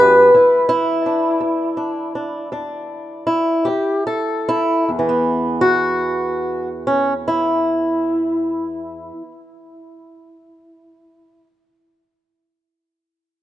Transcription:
0.00 0.34 F#2 medium
0.00 4.89 E3 soft
0.00 0.34 G4 medium
0.00 1.40 B4 loud
0.34 0.98 E2 medium
0.34 0.68 E4 soft
0.69 3.25 E4 loud
1.06 1.76 D4 soft
1.41 2.06 E2 medium
1.77 2.14 D4 soft
2.15 2.51 D4 soft
2.52 3.20 E2 medium
2.52 3.62 D4 soft
3.27 3.66 E4 medium
3.65 4.39 F2 medium
3.65 4.06 G4 medium
4.07 4.89 A4 medium
4.49 4.89 E4 loud
4.89 9.11 E2 medium
4.99 9.22 E3 medium
5.09 9.32 B3 medium
5.61 6.68 F#4 loud
6.87 7.13 C#4 medium
7.28 11.46 E4 medium

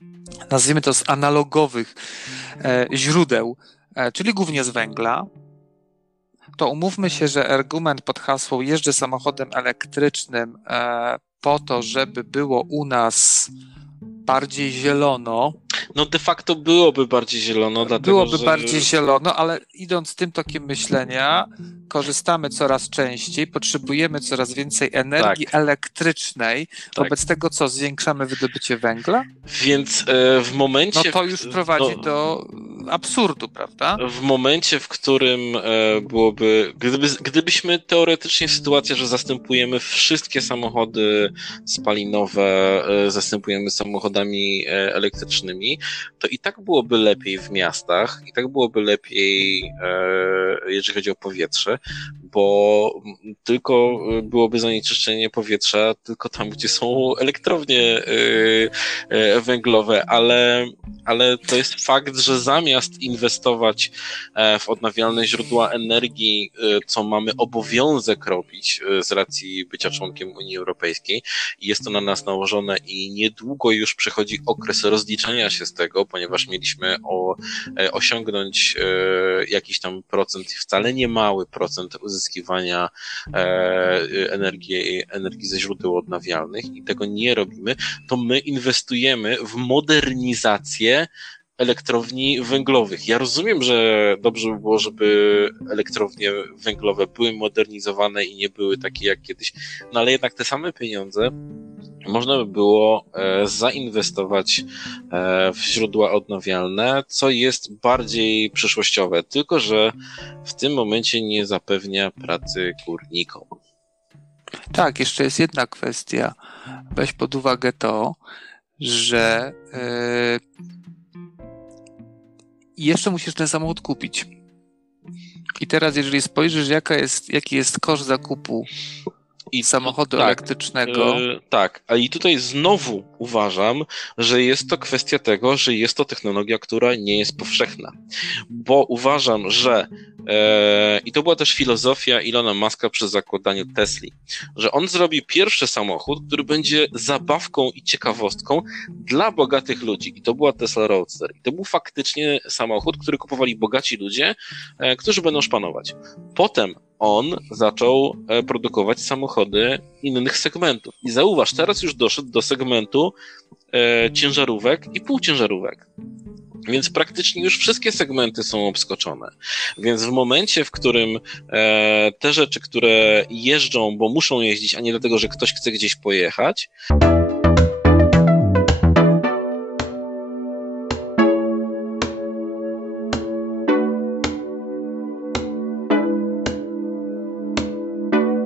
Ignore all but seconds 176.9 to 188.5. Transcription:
177.01 177.22 E2 loud
177.01 177.61 B3 medium
177.01 177.61 D4 medium
177.01 177.61 E4 medium
177.01 177.61 G#4 medium
177.01 177.62 D5 medium
177.01 177.25 E5 loud
177.01 cajon bass loud
177.16 cajon slap soft
177.29 cajon slap soft
177.44 177.64 E2 loud
177.44 177.55 D5 medium
177.44 cajon slap soft
177.57 177.69 B4 medium
177.57 cajon bass loud
177.57 cajon slap loud
177.57 cajon slap medium
177.72 cajon slap soft
177.85 178.05 E2 loud
177.85 178.65 B3 medium
177.85 178.65 D4 medium
177.85 178.65 E4 medium
177.85 178.65 G#4 medium
177.85 178.65 D5 medium
177.85 cajon slap soft
177.99 178.10 D5 medium
177.99 cajon slap soft
178.13 178.42 E3 loud
178.13 cajon bass loud
178.27 178.38 E5 medium
178.27 cajon slap soft
178.40 178.61 F#2 medium
178.40 cajon slap soft
178.55 178.66 B4 medium
178.55 cajon slap soft
178.68 178.74 E2 medium
178.68 cajon bass loud
178.68 cajon slap loud
178.68 cajon slap medium
178.83 178.93 E2 medium
178.96 179.16 E3 loud
178.96 179.16 B3 medium
178.96 179.16 D4 medium
178.96 179.16 E4 medium
178.96 179.16 G#4 medium
178.96 179.08 D5 medium
178.96 179.17 D5 medium
179.11 cajon slap soft
179.23 181.14 B3 medium
179.23 181.14 F#4 medium
179.23 181.14 A4 medium
179.23 181.15 D5 medium
179.80 cajon slap medium
180.91 cajon slap loud
181.18 183.64 A3 medium
181.18 183.64 E4 medium
181.18 183.64 G#4 medium
181.18 183.65 C#5 medium
182.02 cajon slap loud
183.13 cajon slap loud
183.68 185.86 A3 medium
183.68 185.86 D4 medium
183.68 185.87 F#4 medium
183.68 185.87 B4 medium
184.24 cajon slap loud
185.35 cajon slap medium
185.90 188.08 G#3 medium
185.90 188.09 D4 medium
185.90 188.09 E4 medium
185.90 188.09 B4 medium
186.46 cajon slap medium
187.57 cajon slap medium
188.12 188.46 A3 medium
188.12 188.46 D4 medium
188.12 188.46 F#4 medium
188.12 188.46 B4 medium

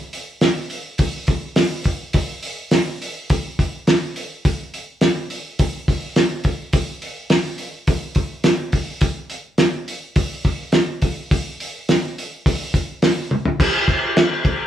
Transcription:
0.13 open hi-hat soft
0.41 snare loud
0.41 open hi-hat medium
0.70 open hi-hat soft
0.98 kick loud
0.98 open hi-hat medium
1.27 kick medium
1.27 open hi-hat soft
1.56 snare loud
1.56 open hi-hat medium
1.84 kick medium
1.84 open hi-hat medium
2.13 kick loud
2.13 open hi-hat medium
2.43 open hi-hat medium
2.71 snare medium
2.71 open hi-hat medium
3.02 open hi-hat soft
3.30 kick loud
3.30 open hi-hat medium
3.59 kick medium
3.59 open hi-hat soft
3.87 snare loud
3.87 open hi-hat medium
4.16 open hi-hat soft
4.45 kick loud
4.45 open hi-hat medium
4.74 open hi-hat soft
5.01 snare loud
5.01 open hi-hat medium
5.30 open hi-hat soft
5.59 kick loud
5.59 open hi-hat medium
5.88 kick medium
5.88 open hi-hat soft
6.16 snare loud
6.16 open hi-hat medium
6.44 kick medium
6.44 open hi-hat medium
6.73 kick loud
6.73 open hi-hat medium
7.02 open hi-hat soft
7.30 snare loud
7.30 open hi-hat medium
7.58 open hi-hat soft
7.87 kick loud
7.87 open hi-hat medium
8.15 kick medium
8.15 open hi-hat soft
8.44 snare loud
8.44 open hi-hat medium
8.72 kick medium
8.72 open hi-hat soft
9.01 kick loud
9.01 open hi-hat medium
9.30 open hi-hat soft
9.58 snare loud
9.58 open hi-hat medium
9.88 open hi-hat soft
10.16 kick loud
10.16 open hi-hat medium
10.45 kick medium
10.45 open hi-hat soft
10.72 snare loud
10.72 open hi-hat medium
11.02 kick medium
11.02 open hi-hat medium
11.31 kick loud
11.31 open hi-hat medium
11.60 open hi-hat medium
11.89 snare loud
11.89 open hi-hat medium
12.18 open hi-hat soft
12.46 kick loud
12.46 open hi-hat medium
12.74 kick medium
12.74 open hi-hat medium
13.02 snare loud
13.02 open hi-hat medium
13.31 high tom medium
13.45 floor tom medium
13.60 kick loud
13.60 crash loud
13.60 crash medium
13.88 kick medium
13.88 crash medium
14.17 snare loud
14.17 crash medium
14.45 kick medium
14.45 crash medium

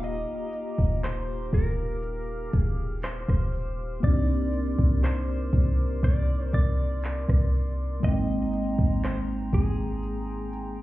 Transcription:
0.00 0.25 D#1 loud
0.00 3.48 A#3 medium
0.00 3.50 D#4 medium
0.00 3.51 F4 medium
0.00 3.52 G4 medium
0.00 3.99 G4 medium
0.00 1.00 D#5 loud
0.00 3.99 F5 medium
0.00 1.51 A#5 medium
0.00 7.99 D6 medium
0.00 closed hi-hat medium
0.53 closed hi-hat medium
0.78 1.50 D#1 loud
0.78 kick medium
1.03 1.50 C5 medium
1.03 clap loud
1.03 closed hi-hat medium
1.53 2.49 D#1 loud
1.53 2.57 A#4 loud
1.53 4.01 F6 medium
1.53 kick medium
1.53 open hi-hat medium
2.03 closed hi-hat medium
2.53 3.25 D#1 loud
2.53 kick medium
2.53 closed hi-hat medium
2.57 3.08 G#4 loud
3.02 4.00 C5 loud
3.02 clap loud
3.02 closed hi-hat medium
3.28 4.00 D#1 loud
3.28 kick medium
3.28 cross-stick medium
3.54 open hi-hat medium
4.00 4.75 C2 loud
4.00 7.98 A#3 medium
4.00 7.99 C4 medium
4.00 7.99 A#4 medium
4.00 7.99 D5 medium
4.00 5.04 D5 loud
4.00 10.83 C6 medium
4.00 kick loud
4.00 closed hi-hat medium
4.04 8.00 D4 medium
4.04 8.01 D#4 medium
4.08 8.02 G4 medium
4.53 closed hi-hat medium
4.79 5.50 C2 loud
4.79 kick loud
5.04 6.04 C5 medium
5.04 clap loud
5.04 closed hi-hat medium
5.53 6.01 C2 loud
5.53 kick loud
5.53 closed hi-hat medium
6.03 6.51 C2 loud
6.03 6.53 D5 loud
6.03 kick medium
6.03 closed hi-hat medium
6.53 7.25 C2 loud
6.53 8.04 D5 loud
6.53 kick medium
6.53 closed hi-hat medium
7.02 clap loud
7.02 closed hi-hat medium
7.29 8.00 C2 loud
7.29 kick loud
7.29 cross-stick medium
7.54 open hi-hat medium
8.00 8.75 G#1 loud
8.00 10.83 G#3 medium
8.00 10.83 A#3 medium
8.00 10.83 G5 medium
8.00 10.83 A#5 medium
8.00 kick loud
8.00 closed hi-hat medium
8.04 10.83 C4 medium
8.04 10.83 D#4 medium
8.04 9.04 D#5 loud
8.08 10.83 G5 medium
8.53 closed hi-hat medium
8.79 9.50 G#1 loud
8.79 kick medium
9.04 9.18 C5 medium
9.04 clap loud
9.04 closed hi-hat medium
9.53 10.83 G#1 loud
9.53 10.83 G#4 medium
9.53 kick medium
9.53 closed hi-hat medium
10.03 closed hi-hat medium
10.53 closed hi-hat medium

